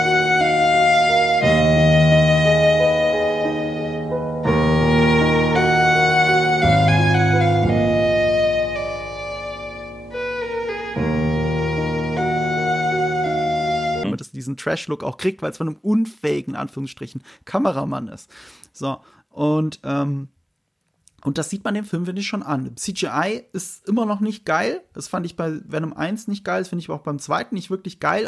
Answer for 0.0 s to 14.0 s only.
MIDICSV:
0, 0, Header, 1, 3, 480
1, 0, Start_track
1, 0, Key_signature, -6, "minor"
1, 0, Tempo, 1025641
1, 667, Time_signature, 3, 2, 24, 8
1, 1144, Tempo, 998336
1, 2104, Tempo, 1115242
1, 2584, Tempo, 1069519
1, 4504, Tempo, 1125704
1, 4984, Tempo, 1200000
1, 5464, Tempo, 1090909
1, 5944, Tempo, 1027397
1, 6310, End_track
2, 0, Start_track
2, 0, Title_t, "Violin"
2, 0, Program_c, 0, 40
2, 0, Note_on_c, 0, 78, 96
2, 190, Note_on_c, 0, 77, 111
2, 197, Note_off_c, 0, 78, 0
2, 666, Note_off_c, 0, 77, 0
2, 669, Note_on_c, 0, 75, 102
2, 1843, Note_off_c, 0, 75, 0
2, 2105, Note_on_c, 0, 70, 111
2, 2583, Note_on_c, 0, 78, 103
2, 2589, Note_off_c, 0, 70, 0
2, 3061, Note_on_c, 0, 77, 96
2, 3068, Note_off_c, 0, 78, 0
2, 3177, Note_on_c, 0, 80, 88
2, 3184, Note_off_c, 0, 77, 0
2, 3294, Note_on_c, 0, 78, 83
2, 3301, Note_off_c, 0, 80, 0
2, 3414, Note_on_c, 0, 77, 72
2, 3421, Note_off_c, 0, 78, 0
2, 3540, Note_on_c, 0, 75, 87
2, 3547, Note_off_c, 0, 77, 0
2, 4019, Note_on_c, 0, 74, 64
2, 4026, Note_off_c, 0, 75, 0
2, 4507, Note_off_c, 0, 74, 0
2, 4627, Note_on_c, 0, 71, 62
2, 4751, Note_on_c, 0, 70, 65
2, 4758, Note_off_c, 0, 71, 0
2, 4866, Note_on_c, 0, 68, 59
2, 4872, Note_off_c, 0, 70, 0
2, 4985, Note_off_c, 0, 68, 0
2, 4987, Note_on_c, 0, 70, 75
2, 5467, Note_on_c, 0, 78, 73
2, 5474, Note_off_c, 0, 70, 0
2, 5939, Note_on_c, 0, 77, 78
2, 5946, Note_off_c, 0, 78, 0
2, 6310, Note_off_c, 0, 77, 0
2, 6310, End_track
3, 0, Start_track
3, 0, Title_t, "Grand piano"
3, 0, Program_c, 1, 0
3, 0, Control_c, 1, 64, 127
3, 0, Note_on_c, 1, 39, 68
3, 0, Note_on_c, 1, 46, 50
3, 0, Note_on_c, 1, 63, 51
3, 0, Note_on_c, 1, 66, 52
3, 0, Note_on_c, 1, 70, 63
3, 24, Note_off_c, 1, 66, 0
3, 24, Note_on_c, 1, 66, 62
3, 125, Note_off_c, 1, 70, 0
3, 188, Note_off_c, 1, 63, 0
3, 188, Note_on_c, 1, 63, 57
3, 286, Note_off_c, 1, 66, 0
3, 344, Note_on_c, 1, 66, 45
3, 446, Note_off_c, 1, 63, 0
3, 505, Note_on_c, 1, 70, 63
3, 602, Note_off_c, 1, 66, 0
3, 647, Note_off_c, 1, 39, 0
3, 665, Note_off_c, 1, 70, 0
3, 666, Note_on_c, 1, 39, 79
3, 676, Control_c, 1, 64, 0
3, 678, Note_off_c, 1, 46, 0
3, 758, Control_c, 1, 64, 127
3, 826, Note_on_c, 1, 51, 55
3, 989, Note_on_c, 1, 63, 55
3, 1081, Note_off_c, 1, 51, 0
3, 1146, Note_on_c, 1, 68, 57
3, 1245, Note_off_c, 1, 63, 0
3, 1311, Note_on_c, 1, 71, 63
3, 1406, Note_off_c, 1, 68, 0
3, 1471, Note_on_c, 1, 68, 68
3, 1566, Note_off_c, 1, 71, 0
3, 1627, Note_on_c, 1, 63, 64
3, 1722, Note_off_c, 1, 68, 0
3, 1787, Note_on_c, 1, 68, 54
3, 1877, Note_off_c, 1, 63, 0
3, 1945, Note_on_c, 1, 71, 66
3, 2040, Note_off_c, 1, 68, 0
3, 2084, Note_off_c, 1, 39, 0
3, 2105, Note_off_c, 1, 71, 0
3, 2108, Note_on_c, 1, 39, 87
3, 2111, Control_c, 1, 64, 0
3, 2180, Control_c, 1, 64, 127
3, 2261, Note_on_c, 1, 46, 64
3, 2434, Note_on_c, 1, 63, 60
3, 2522, Note_off_c, 1, 46, 0
3, 2589, Note_on_c, 1, 66, 59
3, 2687, Note_off_c, 1, 63, 0
3, 2756, Note_on_c, 1, 70, 65
3, 2842, Note_off_c, 1, 66, 0
3, 2909, Note_on_c, 1, 66, 60
3, 3001, Note_off_c, 1, 70, 0
3, 3043, Note_off_c, 1, 39, 0
3, 3062, Note_off_c, 1, 66, 0
3, 3065, Control_c, 1, 64, 0
3, 3066, Note_on_c, 1, 32, 70
3, 3131, Control_c, 1, 64, 127
3, 3221, Note_on_c, 1, 65, 49
3, 3372, Note_off_c, 1, 65, 0
3, 3379, Note_on_c, 1, 65, 51
3, 3379, Note_on_c, 1, 71, 52
3, 3514, Note_on_c, 1, 34, 59
3, 3516, Note_off_c, 1, 65, 0
3, 3521, Note_off_c, 1, 71, 0
3, 3523, Note_on_c, 1, 65, 49
3, 3524, Note_off_c, 1, 32, 0
3, 3531, Note_on_c, 1, 70, 47
3, 3543, Control_c, 1, 64, 0
3, 3628, Control_c, 1, 64, 127
3, 4958, Note_off_c, 1, 34, 0
3, 4964, Note_off_c, 1, 65, 0
3, 4966, Note_off_c, 1, 70, 0
3, 4984, Note_on_c, 1, 39, 65
3, 4992, Control_c, 1, 64, 0
3, 5054, Control_c, 1, 64, 127
3, 5145, Note_on_c, 1, 46, 43
3, 5309, Note_on_c, 1, 63, 40
3, 5404, Note_off_c, 1, 46, 0
3, 5474, Note_on_c, 1, 66, 42
3, 5569, Note_off_c, 1, 63, 0
3, 5638, Note_on_c, 1, 70, 45
3, 5733, Note_off_c, 1, 66, 0
3, 5798, Note_on_c, 1, 66, 47
3, 5886, Note_off_c, 1, 70, 0
3, 5947, Note_on_c, 1, 63, 39
3, 6044, Note_off_c, 1, 66, 0
3, 6108, Note_on_c, 1, 66, 39
3, 6202, Note_off_c, 1, 63, 0
3, 6266, Note_on_c, 1, 70, 46
3, 6310, Note_off_c, 1, 39, 0
3, 6310, Note_off_c, 1, 66, 0
3, 6310, Note_off_c, 1, 70, 0
3, 6310, End_track
0, 0, End_of_file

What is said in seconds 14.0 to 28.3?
damit es diesen Trash-Look auch kriegt, weil es von einem unfähigen, Anführungsstrichen, Kameramann ist. So, und ähm, und das sieht man dem Film, finde ich, schon an. CGI ist immer noch nicht geil. Das fand ich bei Venom 1 nicht geil. Das finde ich auch beim zweiten nicht wirklich geil.